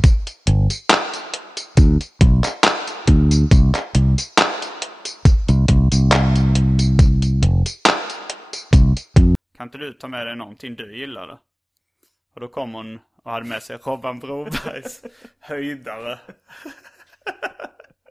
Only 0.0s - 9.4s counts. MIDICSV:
0, 0, Header, 1, 4, 480
1, 0, Start_track
1, 0, Tempo, 869565
1, 20, Time_signature, 4, 2, 24, 8
1, 5162, End_track
2, 0, Start_track
2, 0, Title_t, "Fingered electric bass"
2, 0, Program_c, 0, 33
2, 262, Note_on_c, 0, 31, 101
2, 363, Note_off_c, 0, 31, 0
2, 980, Note_on_c, 0, 38, 89
2, 1082, Note_off_c, 0, 38, 0
2, 1220, Note_on_c, 0, 35, 103
2, 1323, Note_off_c, 0, 35, 0
2, 1700, Note_on_c, 0, 38, 92
2, 1895, Note_off_c, 0, 38, 0
2, 1940, Note_on_c, 0, 36, 98
2, 2042, Note_off_c, 0, 36, 0
2, 2181, Note_on_c, 0, 36, 100
2, 2283, Note_off_c, 0, 36, 0
2, 3029, Note_on_c, 0, 36, 100
2, 3117, Note_off_c, 0, 36, 0
2, 3139, Note_on_c, 0, 36, 104
2, 3242, Note_off_c, 0, 36, 0
2, 3268, Note_on_c, 0, 36, 79
2, 4098, Note_on_c, 0, 29, 101
2, 4107, Note_off_c, 0, 36, 0
2, 4202, Note_off_c, 0, 29, 0
2, 4818, Note_on_c, 0, 36, 92
2, 4922, Note_off_c, 0, 36, 0
2, 5058, Note_on_c, 0, 41, 97
2, 5162, Note_off_c, 0, 41, 0
2, 5162, End_track
3, 0, Start_track
3, 0, Title_t, "Muted fingered electric bass strokes"
3, 2899, Note_on_c, 9, 29, 44
3, 2954, Note_off_c, 9, 29, 0
3, 5162, End_track
4, 0, Start_track
4, 0, Title_t, "Drums"
4, 20, Note_on_c, 9, 42, 67
4, 20, Note_on_c, 9, 54, 43
4, 21, Note_on_c, 9, 36, 127
4, 75, Note_off_c, 9, 42, 0
4, 75, Note_off_c, 9, 54, 0
4, 76, Note_off_c, 9, 36, 0
4, 148, Note_on_c, 9, 42, 39
4, 148, Note_on_c, 9, 54, 27
4, 203, Note_off_c, 9, 42, 0
4, 203, Note_off_c, 9, 54, 0
4, 259, Note_on_c, 9, 42, 92
4, 314, Note_off_c, 9, 42, 0
4, 387, Note_on_c, 9, 42, 38
4, 387, Note_on_c, 9, 54, 52
4, 442, Note_off_c, 9, 42, 0
4, 442, Note_off_c, 9, 54, 0
4, 498, Note_on_c, 9, 39, 121
4, 498, Note_on_c, 9, 42, 66
4, 498, Note_on_c, 9, 54, 45
4, 553, Note_off_c, 9, 39, 0
4, 553, Note_off_c, 9, 42, 0
4, 553, Note_off_c, 9, 54, 0
4, 626, Note_on_c, 9, 42, 40
4, 626, Note_on_c, 9, 54, 27
4, 681, Note_off_c, 9, 42, 0
4, 681, Note_off_c, 9, 54, 0
4, 737, Note_on_c, 9, 42, 90
4, 792, Note_off_c, 9, 42, 0
4, 866, Note_on_c, 9, 42, 39
4, 866, Note_on_c, 9, 54, 54
4, 922, Note_off_c, 9, 42, 0
4, 922, Note_off_c, 9, 54, 0
4, 978, Note_on_c, 9, 42, 66
4, 978, Note_on_c, 9, 54, 44
4, 980, Note_on_c, 9, 36, 125
4, 1033, Note_off_c, 9, 42, 0
4, 1033, Note_off_c, 9, 54, 0
4, 1035, Note_off_c, 9, 36, 0
4, 1109, Note_on_c, 9, 42, 39
4, 1109, Note_on_c, 9, 54, 26
4, 1164, Note_off_c, 9, 42, 0
4, 1164, Note_off_c, 9, 54, 0
4, 1220, Note_on_c, 9, 36, 113
4, 1220, Note_on_c, 9, 42, 90
4, 1275, Note_off_c, 9, 36, 0
4, 1275, Note_off_c, 9, 42, 0
4, 1348, Note_on_c, 9, 39, 38
4, 1348, Note_on_c, 9, 42, 39
4, 1348, Note_on_c, 9, 54, 53
4, 1403, Note_off_c, 9, 39, 0
4, 1403, Note_off_c, 9, 42, 0
4, 1403, Note_off_c, 9, 54, 0
4, 1458, Note_on_c, 9, 39, 126
4, 1458, Note_on_c, 9, 42, 65
4, 1458, Note_on_c, 9, 54, 44
4, 1513, Note_off_c, 9, 39, 0
4, 1513, Note_off_c, 9, 42, 0
4, 1513, Note_off_c, 9, 54, 0
4, 1588, Note_on_c, 9, 42, 40
4, 1588, Note_on_c, 9, 54, 26
4, 1643, Note_off_c, 9, 42, 0
4, 1643, Note_off_c, 9, 54, 0
4, 1698, Note_on_c, 9, 42, 91
4, 1700, Note_on_c, 9, 36, 62
4, 1754, Note_off_c, 9, 42, 0
4, 1755, Note_off_c, 9, 36, 0
4, 1829, Note_on_c, 9, 42, 38
4, 1829, Note_on_c, 9, 54, 51
4, 1884, Note_off_c, 9, 42, 0
4, 1884, Note_off_c, 9, 54, 0
4, 1940, Note_on_c, 9, 36, 116
4, 1940, Note_on_c, 9, 42, 64
4, 1940, Note_on_c, 9, 54, 44
4, 1995, Note_off_c, 9, 36, 0
4, 1995, Note_off_c, 9, 42, 0
4, 1995, Note_off_c, 9, 54, 0
4, 2069, Note_on_c, 9, 39, 38
4, 2069, Note_on_c, 9, 42, 38
4, 2069, Note_on_c, 9, 54, 26
4, 2124, Note_off_c, 9, 39, 0
4, 2124, Note_off_c, 9, 42, 0
4, 2124, Note_off_c, 9, 54, 0
4, 2179, Note_on_c, 9, 42, 89
4, 2234, Note_off_c, 9, 42, 0
4, 2308, Note_on_c, 9, 42, 37
4, 2308, Note_on_c, 9, 54, 52
4, 2363, Note_off_c, 9, 42, 0
4, 2363, Note_off_c, 9, 54, 0
4, 2419, Note_on_c, 9, 39, 121
4, 2419, Note_on_c, 9, 42, 63
4, 2419, Note_on_c, 9, 54, 43
4, 2475, Note_off_c, 9, 39, 0
4, 2475, Note_off_c, 9, 42, 0
4, 2475, Note_off_c, 9, 54, 0
4, 2551, Note_on_c, 9, 42, 39
4, 2551, Note_on_c, 9, 54, 27
4, 2606, Note_off_c, 9, 42, 0
4, 2606, Note_off_c, 9, 54, 0
4, 2659, Note_on_c, 9, 42, 87
4, 2715, Note_off_c, 9, 42, 0
4, 2788, Note_on_c, 9, 42, 38
4, 2788, Note_on_c, 9, 54, 55
4, 2843, Note_off_c, 9, 42, 0
4, 2843, Note_off_c, 9, 54, 0
4, 2899, Note_on_c, 9, 36, 124
4, 2899, Note_on_c, 9, 42, 65
4, 2899, Note_on_c, 9, 54, 44
4, 2954, Note_off_c, 9, 36, 0
4, 2954, Note_off_c, 9, 42, 0
4, 2954, Note_off_c, 9, 54, 0
4, 3027, Note_on_c, 9, 42, 38
4, 3027, Note_on_c, 9, 54, 26
4, 3082, Note_off_c, 9, 42, 0
4, 3082, Note_off_c, 9, 54, 0
4, 3136, Note_on_c, 9, 42, 88
4, 3139, Note_on_c, 9, 36, 61
4, 3192, Note_off_c, 9, 42, 0
4, 3194, Note_off_c, 9, 36, 0
4, 3265, Note_on_c, 9, 42, 39
4, 3265, Note_on_c, 9, 54, 55
4, 3321, Note_off_c, 9, 42, 0
4, 3321, Note_off_c, 9, 54, 0
4, 3378, Note_on_c, 9, 39, 123
4, 3378, Note_on_c, 9, 42, 62
4, 3378, Note_on_c, 9, 54, 45
4, 3433, Note_off_c, 9, 39, 0
4, 3433, Note_off_c, 9, 42, 0
4, 3433, Note_off_c, 9, 54, 0
4, 3509, Note_on_c, 9, 42, 38
4, 3509, Note_on_c, 9, 54, 27
4, 3564, Note_off_c, 9, 42, 0
4, 3564, Note_off_c, 9, 54, 0
4, 3618, Note_on_c, 9, 42, 89
4, 3673, Note_off_c, 9, 42, 0
4, 3748, Note_on_c, 9, 42, 38
4, 3748, Note_on_c, 9, 54, 52
4, 3803, Note_off_c, 9, 42, 0
4, 3803, Note_off_c, 9, 54, 0
4, 3859, Note_on_c, 9, 36, 115
4, 3859, Note_on_c, 9, 42, 62
4, 3859, Note_on_c, 9, 54, 47
4, 3914, Note_off_c, 9, 36, 0
4, 3914, Note_off_c, 9, 42, 0
4, 3914, Note_off_c, 9, 54, 0
4, 3987, Note_on_c, 9, 42, 37
4, 3987, Note_on_c, 9, 54, 28
4, 4042, Note_off_c, 9, 42, 0
4, 4042, Note_off_c, 9, 54, 0
4, 4100, Note_on_c, 9, 42, 87
4, 4155, Note_off_c, 9, 42, 0
4, 4228, Note_on_c, 9, 42, 36
4, 4228, Note_on_c, 9, 54, 54
4, 4284, Note_off_c, 9, 42, 0
4, 4284, Note_off_c, 9, 54, 0
4, 4339, Note_on_c, 9, 39, 116
4, 4339, Note_on_c, 9, 42, 62
4, 4339, Note_on_c, 9, 54, 45
4, 4394, Note_off_c, 9, 39, 0
4, 4394, Note_off_c, 9, 42, 0
4, 4394, Note_off_c, 9, 54, 0
4, 4469, Note_on_c, 9, 42, 39
4, 4469, Note_on_c, 9, 54, 28
4, 4524, Note_off_c, 9, 42, 0
4, 4524, Note_off_c, 9, 54, 0
4, 4579, Note_on_c, 9, 42, 86
4, 4634, Note_off_c, 9, 42, 0
4, 4710, Note_on_c, 9, 42, 39
4, 4710, Note_on_c, 9, 54, 57
4, 4765, Note_off_c, 9, 42, 0
4, 4765, Note_off_c, 9, 54, 0
4, 4818, Note_on_c, 9, 36, 114
4, 4821, Note_on_c, 9, 42, 64
4, 4821, Note_on_c, 9, 54, 47
4, 4874, Note_off_c, 9, 36, 0
4, 4876, Note_off_c, 9, 42, 0
4, 4876, Note_off_c, 9, 54, 0
4, 4950, Note_on_c, 9, 42, 37
4, 4950, Note_on_c, 9, 54, 28
4, 5005, Note_off_c, 9, 42, 0
4, 5005, Note_off_c, 9, 54, 0
4, 5058, Note_on_c, 9, 36, 103
4, 5060, Note_on_c, 9, 42, 90
4, 5113, Note_off_c, 9, 36, 0
4, 5115, Note_off_c, 9, 42, 0
4, 5162, End_track
0, 0, End_of_file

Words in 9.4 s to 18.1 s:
Kan inte du ta med dig någonting du gillade? Och då kom hon och hade med sig Robban Brobergs höjdare.